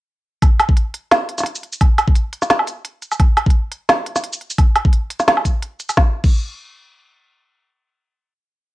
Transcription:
0.42 kick, closed hi-hat, low woodblock
0.60 closed hi-hat, low woodblock
0.69 kick
0.77 closed hi-hat
0.94 closed hi-hat
1.11 snare, closed hi-hat
1.29 closed hi-hat
1.38 snare, shaker
1.40 snare
1.43 snare, closed hi-hat
1.55 shaker
1.63 closed hi-hat
1.73 shaker
1.81 kick, closed hi-hat, low woodblock
1.98 closed hi-hat, low woodblock
2.08 kick
2.15 closed hi-hat
2.33 closed hi-hat
2.42 snare, shaker
2.50 snare, closed hi-hat
2.59 low woodblock
2.68 closed hi-hat, shaker
2.85 closed hi-hat
3.02 closed hi-hat, shaker
3.12 low woodblock, shaker
3.20 kick, closed hi-hat, low woodblock
3.37 closed hi-hat, low woodblock
3.46 kick, closed hi-hat
3.72 closed hi-hat
3.89 snare, closed hi-hat
4.06 closed hi-hat
4.16 snare, shaker
4.24 closed hi-hat
4.33 shaker
4.41 closed hi-hat
4.50 shaker
4.58 kick, closed hi-hat, low woodblock
4.76 closed hi-hat, low woodblock
4.85 kick
4.93 closed hi-hat
5.10 closed hi-hat
5.20 snare, shaker
5.28 snare, closed hi-hat
5.37 low woodblock
5.45 kick, closed hi-hat, shaker
5.62 closed hi-hat
5.80 closed hi-hat, shaker
5.89 low woodblock, shaker
5.97 kick, snare
6.24 kick, crash

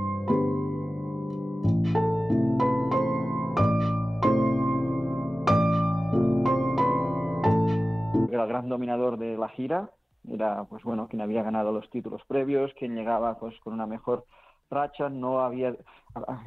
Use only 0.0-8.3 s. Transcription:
Already playing: G2 C5 C6
0.28 D3 B3 G4 B4 B5
1.64 A1
1.95 A4 A5
2.30 C3 A3 E4
2.60 B4 B5
2.91 C5 C6
3.57 A1 D5 D6
4.23 C3 A3 E4 C5 C6
5.47 A1 D5 D6
6.12 C3 A3 F4
6.46 C5 C6
6.78 B4 B5
7.44 A1 A4 A5
8.14 C3 A3 E4

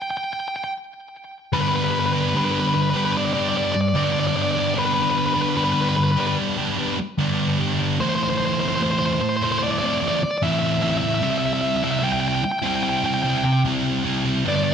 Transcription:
0.02 G5
0.11 G5
0.17 G5
0.24 G5
0.33 G5
0.40 G5
0.48 G5
0.56 G5
0.64 G5
1.52 G2 D3 G3 B3 D4 G4 B4
1.61 B4
1.68 B4
1.76 B4
1.84 B4
1.91 B4
1.99 B4
2.06 B4
2.13 G3 B3 D4 G4 B4
2.21 B4
2.29 B4
2.34 G2 D3 G3 B3 D4 G4 B4
2.45 B4
2.51 B4
2.59 B4
2.68 B4
2.74 B4, muted distorted electric guitar stroke
2.82 B4
2.90 G4 B4
2.94 G3 B3 D4 B4
3.05 B4
3.13 B4
3.17 D5
3.25 D5
3.33 G3 B3 D4 G4 D5
3.40 D5
3.49 D5
3.54 G3 B3 D4 G4 D5
3.65 D5
3.72 D5, muted distorted electric guitar stroke
3.81 D5
3.88 D5
3.94 G2 D3 G3 B3 D4 G4 D5
4.04 D5
4.11 D5
4.19 D5
4.27 D5
4.35 G3 B3 D4 G4 D5
4.42 D5
4.51 D5
4.55 G3 B3 D4 G4 D5
4.67 D5
4.74 G2 D3 G3 B3 D4 G4 D5
4.79 B4
4.85 B4
4.94 B4
5.02 B4
5.11 B4
5.18 B4
5.26 B4
5.34 G3 B3 D4 G4 B4
5.42 B4
5.49 B4
5.56 G2 D3 G3 B3 D4 G4 B4
5.64 B4
5.73 B4
5.81 B4
5.89 B4
5.96 B4, muted distorted electric guitar stroke
6.04 B4
6.12 B4
6.17 G3 B3 D4 G4 B4
6.27 B4
6.58 G3 B3 D4 G4
6.77 G3 B3 D4 G4
6.98 muted distorted electric guitar stroke
7.18 G2 D3 G3 B3 D4 G4
7.59 G3 B3 D4 G4
7.79 G3 B3 D4 G4
7.99 A2 E3 A3 C4 E4 C5
8.09 C5
8.15 C5
8.23 C5
8.30 C5
8.38 C5
8.46 C5
8.53 C5
8.60 A3 C4 E4 C5
8.68 C5
8.75 C5
8.79 A2 E3 A3 C4 E4 C5
8.91 C5
8.99 C5
9.06 C5
9.13 C5
9.20 C5, muted distorted electric guitar stroke
9.29 C5
9.37 C5
9.41 A3 C4 E4 C5
9.52 C5
9.59 C5
9.63 D5
9.71 D5
9.78 C4 E4 D5
9.83 A3 D5
9.94 D5
10.00 E3 A3 C4 E4 D5
10.08 D5
10.16 D5
10.21 D5, muted distorted electric guitar stroke
10.31 D5
10.38 D5
10.42 A2 E3 A3 C4 E4 E5
10.51 E5
10.59 E5
10.67 E5
10.75 E5
10.82 E3 A3 C4 E4 E5
10.91 E5
10.98 E4 E5
11.03 A3 C4 E5
11.14 E5
11.22 C3 G3 C4 E4 E5
11.30 E5
11.38 E5
11.46 E5
11.53 E5
11.61 E5
11.68 E5
11.77 E5
11.82 G3 C4 E4 E5
11.91 E5
11.99 C3 G3 E5
12.03 C4 E4 G5
12.12 G5
12.20 G5
12.28 G5
12.35 G5
12.43 G5, muted distorted electric guitar stroke
12.52 G5
12.59 C4 E4 G5
12.64 G3 G5
12.76 G5
12.83 G5
12.89 G5
12.98 G5
13.04 G3 C4 E4 G5
13.14 G5
13.22 C3 G3 C4 E4 G5
13.30 G5
13.38 G5
13.44 G5, muted distorted electric guitar stroke
13.53 G5
13.64 C3 G3 C4 E4
14.04 C3 G3 C4 E4
14.25 G3 C4 E4
14.44 G2 D3 G3 B3 D4
14.48 D5
14.56 D5
14.64 D5

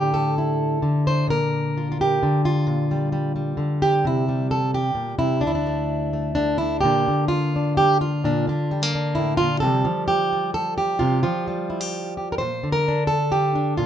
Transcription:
Already playing: A2 D3 G4 A4
0.14 A4
0.38 E4
0.82 D3
1.07 C5
1.28 A#2 A#4
1.77 F4
1.92 F4
2.01 G4
2.23 D3
2.45 F4
2.67 A#2
2.91 G3
3.12 G3
3.36 G3
3.57 D3
3.82 G4
4.05 C3 E4
4.29 G3
4.51 A4
4.74 G4
4.95 A#2
5.18 C3 E4
5.41 D2 D4
5.47 E4
5.55 D4
5.67 A3
6.13 A3
6.35 D3 D4
6.58 D4 E4
6.81 A#2 D3 G4
6.85 A#3 D4
7.08 D3
7.28 F4
7.56 D4
7.77 G4
8.01 F4
8.24 A#2 D4
8.47 D3 D4
8.71 G3
8.83 A#3
8.95 D4
9.15 A2 E4
9.37 A#2 F4
9.60 C3 F3 G3 A4
9.85 F3
10.08 G4
10.33 G3
10.54 A4
10.78 G4
10.99 C3 F4
11.23 F3 F4
11.47 G3
11.70 E4
11.81 G4
12.17 G4
12.32 A#4
12.38 A#2 C5
12.63 D3
12.72 A#4
12.88 D4
13.07 A4
13.32 G4
13.55 D4
13.77 A#2 F4

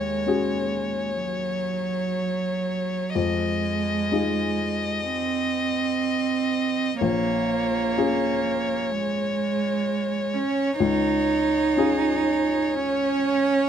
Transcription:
Already playing: D#2 G#3 C#5
0.26 C#4 F#4 G#4
1.23 F#3
3.15 F2 G#3 D#5
4.12 D#4 F4 G#4
5.10 C4
7.01 A#1 A#3 C#5
7.97 C#4 F4 G#4
8.92 G#3
10.33 C#4
10.79 C#2 D#4 C#5
11.77 C#4 F4 G#4
12.74 C#4

